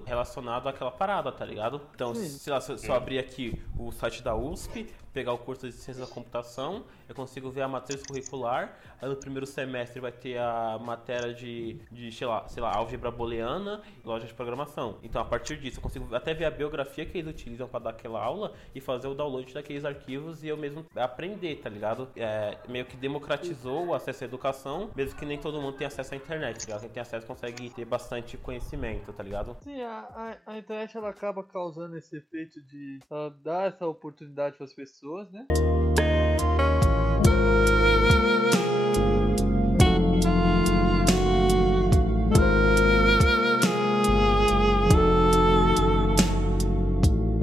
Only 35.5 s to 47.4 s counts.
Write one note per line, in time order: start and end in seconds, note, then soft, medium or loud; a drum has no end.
35.50 36.36 D#2 loud
35.50 37.18 D#3 medium
35.50 37.20 C#4 medium
35.50 37.22 F4 medium
35.50 37.21 G4 medium
35.50 37.24 A#4 medium
35.50 37.21 D#5 medium
35.50 37.20 F5 medium
35.50 37.21 C6 medium
35.55 closed hi-hat medium
35.97 36.40 D#4 medium
35.97 cross-stick loud
35.97 closed hi-hat medium
36.38 36.79 D#2 medium
36.38 36.58 F4 loud
36.38 closed hi-hat soft
36.59 37.20 C#4 medium
36.82 37.21 A1 medium
36.82 kick medium
36.82 closed hi-hat soft
37.20 39.74 G#3 medium
37.20 39.75 F4 medium
37.25 38.06 G#1 loud
37.25 39.78 C3 medium
37.25 39.78 G#3 medium
37.25 39.78 A#3 medium
37.25 38.56 A#4 loud
37.25 39.77 A#4 medium
37.25 47.42 F5 medium
37.25 kick loud
37.25 closed hi-hat medium
37.31 39.79 C5 medium
37.67 closed hi-hat medium
38.10 38.19 G1 soft
38.10 kick medium
38.10 closed hi-hat medium
38.52 39.39 G#4 loud
38.52 snare loud
38.52 closed hi-hat medium
38.94 39.34 G1 loud
38.94 closed hi-hat medium
39.38 39.76 F#1 medium
39.38 closed hi-hat soft
39.75 42.29 F3 medium
39.75 42.31 D#4 medium
39.79 40.61 F1 loud
39.79 42.32 D#3 medium
39.79 42.32 F#3 medium
39.79 42.32 A3 medium
39.79 39.97 F#4 loud
39.79 kick loud
39.79 closed hi-hat medium
39.86 42.34 A4 medium
40.22 41.04 F4 loud
40.22 closed hi-hat medium
40.66 41.95 F#1 medium
40.66 closed hi-hat medium
41.04 41.12 F4 medium
41.04 closed hi-hat medium
41.08 42.05 F#4 loud
41.08 snare loud
41.50 closed hi-hat medium
41.92 42.32 A1 medium
41.92 kick medium
41.92 closed hi-hat soft
42.30 44.84 G#3 medium
42.30 42.39 A4 medium
42.34 43.17 G#1 loud
42.34 44.88 C3 medium
42.34 44.88 G#3 medium
42.34 44.88 A#3 medium
42.34 44.86 F4 medium
42.34 43.67 A#4 loud
42.34 44.88 A#4 medium
42.34 kick loud
42.34 closed hi-hat medium
42.42 44.90 C5 medium
42.77 closed hi-hat medium
43.20 43.30 G1 soft
43.20 kick medium
43.20 closed hi-hat medium
43.62 44.96 G#4 loud
43.62 snare loud
43.62 closed hi-hat medium
44.04 44.45 G1 medium
44.04 closed hi-hat medium
44.48 44.88 F#1 medium
44.48 closed hi-hat medium
44.86 47.40 F3 medium
44.86 47.41 D#4 medium
44.91 45.72 F1 loud
44.91 47.43 D#3 medium
44.91 47.43 A3 medium
44.91 47.43 F#4 medium
44.91 kick loud
44.91 closed hi-hat medium
44.95 46.63 A4 loud
44.95 47.43 A4 medium
45.33 closed hi-hat medium
45.77 47.06 F#1 medium
45.77 closed hi-hat medium
46.18 snare loud
46.18 closed hi-hat medium
46.60 closed hi-hat medium
47.03 47.42 A1 medium
47.03 kick loud
47.03 closed hi-hat medium